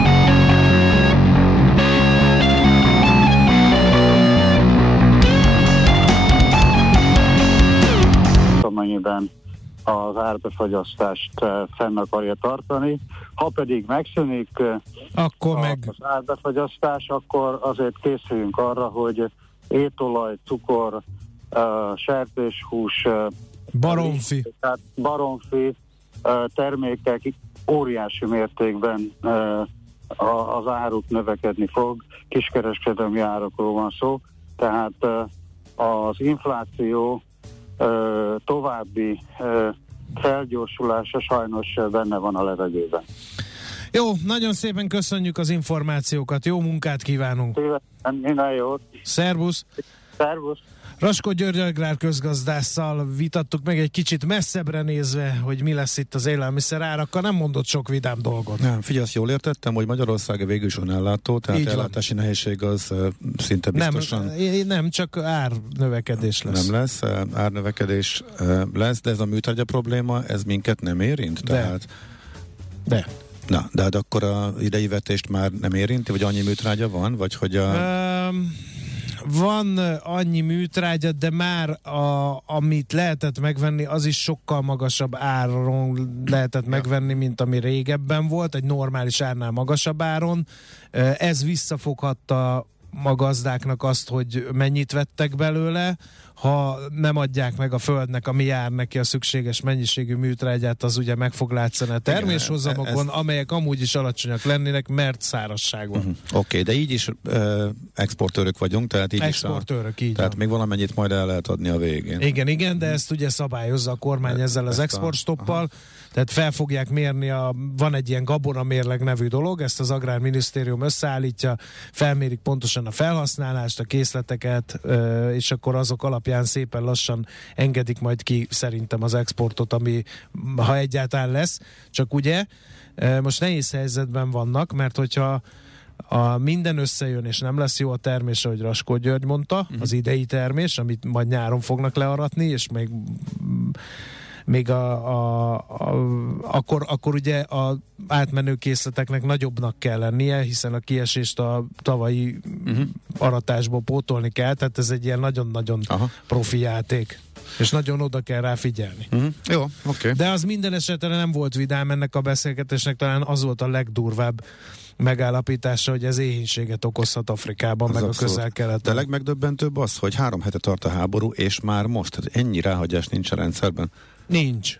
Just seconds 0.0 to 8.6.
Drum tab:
CC |----------------|----------------|----------------|x---x---x---x---|
SD |----------------|----------------|----------------|--------o-------|
BD |----------------|----------------|----------------|o-o---o---oo-o--|

CC |x---x---x---x---|
SD |--------o-------|
BD |o-o---o---oo-o--|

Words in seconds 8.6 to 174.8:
amennyiben az árbefagyasztást fenn akarja tartani. Ha pedig megszűnik akkor a, meg... az árbefagyasztás, akkor azért készüljünk arra, hogy étolaj, cukor, sertéshús, Baromfi. Tehát baromfi termékek óriási mértékben az áruk növekedni fog, kiskereskedelmi árakról van szó, tehát az infláció további felgyorsulása sajnos benne van a levegőben. Jó, nagyon szépen köszönjük az információkat, jó munkát kívánunk! Szívesen, minden jót! Szervusz! Szervusz! Raskó György Agrár közgazdásszal vitattuk meg egy kicsit messzebbre nézve, hogy mi lesz itt az élelmiszer árakkal. Nem mondott sok vidám dolgot. Nem, figyelj, jól értettem, hogy Magyarország végül is ellátó, tehát Így van. ellátási nehézség az szinte biztosan Nem, nem, csak árnövekedés lesz. nem lesz, árnövekedés lesz, de ez a műtárgya probléma, ez minket nem érint? De. Tehát, De. na, de hát akkor a idei vetést már nem érinti, vagy annyi műtrágya van, vagy hogy a... Um, van annyi műtrágya, de már a, amit lehetett megvenni, az is sokkal magasabb áron lehetett megvenni, mint ami régebben volt, egy normális árnál magasabb áron. Ez visszafoghatta a gazdáknak azt, hogy mennyit vettek belőle, ha nem adják meg a földnek, ami jár neki a szükséges mennyiségű műtrágyát, az ugye meg fog látszani a terméshozamokon, ez- amelyek amúgy is alacsonyak lennének, mert szárazság van. Uh-huh. Oké, okay, de így is uh, exportőrök vagyunk, tehát így Exportőrök, is így a, Tehát van. még valamennyit majd el lehet adni a végén. Igen, igen, de ezt ugye szabályozza a kormány ezzel az Ezt exportstoppal, tehát fel fogják mérni, a, van egy ilyen gabonamérleg nevű dolog, ezt az Agrárminisztérium összeállítja, felmérik pontosan a felhasználást, a készleteket, és akkor azok alapján szépen lassan engedik majd ki szerintem az exportot, ami ha egyáltalán lesz, csak ugye most nehéz helyzetben vannak, mert hogyha a minden összejön, és nem lesz jó a termés, ahogy Raskó György mondta, uh-huh. az idei termés, amit majd nyáron fognak learatni, és még még a, a, a, akkor, akkor ugye a átmenő készleteknek nagyobbnak kell lennie, hiszen a kiesést a tavalyi uh-huh. aratásból pótolni kell, tehát ez egy ilyen nagyon-nagyon Aha. profi játék. És nagyon oda kell rá figyelni. Uh-huh. Jó, oké. Okay. De az minden esetre nem volt vidám ennek a beszélgetésnek, talán az volt a legdurvább megállapítása, hogy ez éhénységet okozhat Afrikában, Az meg abszolút. a De közel-keleten. legmegdöbbentőbb az, hogy három hete tart a háború, és már most, tehát ennyi ráhagyás nincs a rendszerben. Nincs.